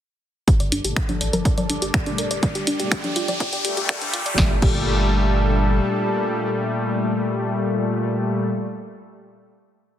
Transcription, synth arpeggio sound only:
0.48 0.53 G4 medium
0.60 0.71 D5 loud
0.72 0.81 D4 medium
0.85 0.93 G4 medium
0.96 1.05 A#5 medium
1.09 1.20 D4 medium
1.21 1.33 D5 medium
1.33 1.38 A#4 loud
1.45 1.56 D5 medium
1.58 1.69 D5 loud
1.70 1.81 D4 medium
1.82 1.91 G4 medium
1.94 2.03 A#5 medium
2.06 2.18 D4 medium
2.18 2.27 A#4 medium
2.31 2.36 D5 medium
2.43 2.55 D5 medium
2.55 2.67 G4 medium
2.67 2.79 D4 medium
2.80 2.88 G4 medium
2.92 3.03 G4 medium
3.04 3.15 D4 medium
3.16 3.21 F4 medium
3.28 3.33 D5 medium
3.40 3.52 D5 medium
3.53 3.64 G4 medium
3.65 3.74 G4 medium
3.77 3.82 G4 medium
3.89 4.01 G4 medium
4.02 4.13 D4 medium
4.14 4.19 F4 medium
4.26 4.31 D5 medium
4.38 4.52 G4 medium
4.62 4.76 G4 medium

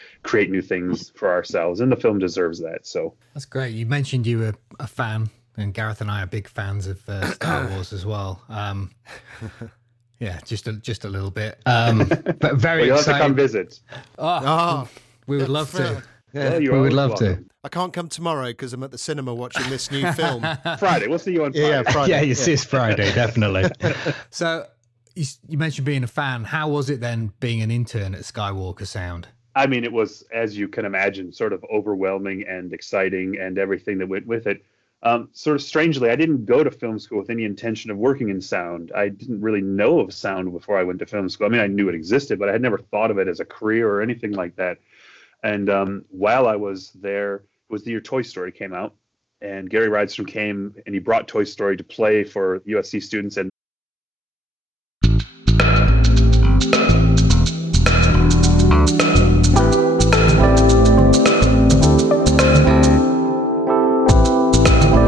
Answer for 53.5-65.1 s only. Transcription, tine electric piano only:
59.54 60.37 C4 medium
59.54 60.38 E4 medium
59.54 60.39 G4 medium
59.59 60.40 B4 medium
60.38 61.78 C4 medium
60.38 61.79 E4 medium
60.38 61.80 G4 medium
60.43 61.81 D5 loud
61.81 61.98 C4 medium
61.81 61.98 E4 medium
61.81 61.99 G4 medium
61.81 61.99 A4 medium
62.65 63.64 C4 medium
62.65 63.65 E4 medium
62.65 63.66 G4 medium
62.71 63.67 A4 medium
63.67 64.05 C4 medium
63.67 64.06 E4 medium
63.67 64.06 G4 medium
63.67 64.07 A4 medium
64.06 64.90 C4 medium
64.06 64.91 E4 medium
64.06 64.92 G4 medium
64.12 64.92 B4 medium
64.91 65.08 C4 medium
64.91 65.08 E4 medium
64.95 65.08 G4 medium
64.95 65.08 D5 medium

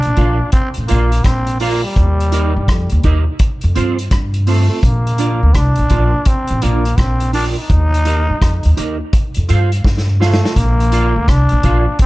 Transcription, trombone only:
0.00 0.52 D4 loud
0.53 0.69 C4 loud
0.88 1.26 A#3 medium
1.24 1.60 C4 loud
1.61 1.82 A#3 medium
1.84 3.23 G3 medium
4.48 4.86 A3 medium
4.84 5.58 A#3 medium
5.56 6.29 D4 loud
6.27 6.64 C4 medium
6.63 7.00 A#3 medium
6.99 7.34 C4 medium
7.34 7.45 D4 loud
7.57 8.96 D#4 loud
10.22 10.59 A3 medium
10.57 11.31 A#3 loud
11.30 12.00 D4 loud
12.02 12.05 C4 loud

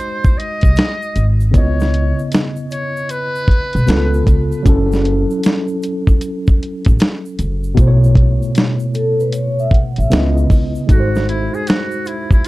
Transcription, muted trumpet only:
0.00 0.39 C5 medium
0.38 1.31 D#5 loud
1.55 2.29 C#5 medium
2.72 3.12 C#5 medium
3.11 4.27 B4 loud
10.90 11.26 F#4 medium
11.29 11.56 E4 medium
11.55 11.69 G#4 medium
11.68 12.09 F#4 medium
12.07 12.32 E4 medium
12.33 12.48 E4 medium

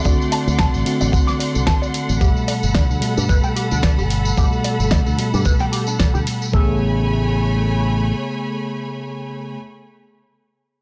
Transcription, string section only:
0.00 2.17 A3 medium
0.00 2.17 D5 medium
0.00 6.50 F#5 medium
0.00 2.17 C6 medium
2.21 6.49 A4 medium
2.21 6.49 B5 medium
6.53 9.58 A3 medium
6.53 9.58 C#5 medium
6.53 9.58 G#5 medium
6.53 9.58 B5 medium

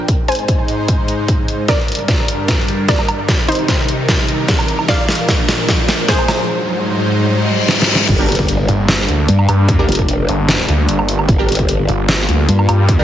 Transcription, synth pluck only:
0.00 0.21 A#4 medium
0.00 0.21 G5 medium
0.28 1.61 C5 medium
0.28 1.61 G#5 medium
1.68 2.21 A#4 medium
1.68 2.21 D5 loud
2.89 3.41 A#4 medium
2.89 3.41 D5 medium
3.48 4.81 D#4 medium
3.48 4.81 C5 medium
4.88 5.41 D5 medium
4.88 5.41 F5 medium
6.08 6.49 G#4 medium
6.08 6.49 C5 medium

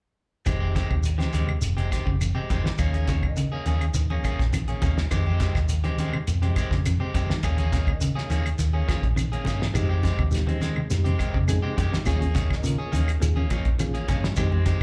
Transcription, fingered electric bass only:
0.47 0.81 F1 medium
0.91 1.25 D#2 medium
1.34 1.56 D#2 medium
1.62 1.85 F1 medium
2.07 2.29 F1 medium
2.50 2.61 F1 medium
2.65 muted fingered electric bass stroke soft
2.79 3.25 D#2 medium
3.23 3.57 D#3 medium
3.66 3.89 D#2 medium
3.94 4.17 D#2 medium
4.25 muted fingered electric bass stroke soft
4.40 4.73 A#1 medium
4.83 5.05 D#2 medium
5.12 5.46 F2 medium
5.55 5.89 D#2 medium
5.98 6.21 D#3 medium
6.28 6.50 F2 medium
6.71 6.94 F2 medium
7.15 7.26 F2 medium
7.30 muted fingered electric bass stroke soft
7.43 7.89 D#2 medium
7.88 8.21 D#3 medium
8.30 8.53 D#2 medium
8.59 8.81 D#2 medium
8.89 muted fingered electric bass stroke soft
9.04 9.37 A#1 medium
9.46 9.69 G2 medium
9.75 10.09 F2 medium
10.19 10.53 D#2 medium
10.62 10.84 D#3 medium
10.91 11.13 F2 loud
11.34 11.57 F2 medium
11.78 11.89 F2 medium
11.92 muted fingered electric bass stroke soft
12.07 12.52 D#2 medium
12.51 12.84 D#3 medium
12.93 13.16 D#2 medium
13.22 13.44 D#2 loud
13.51 muted fingered electric bass stroke soft
13.66 13.99 A#1 medium
14.09 14.31 G2 loud
14.38 14.71 F2 medium

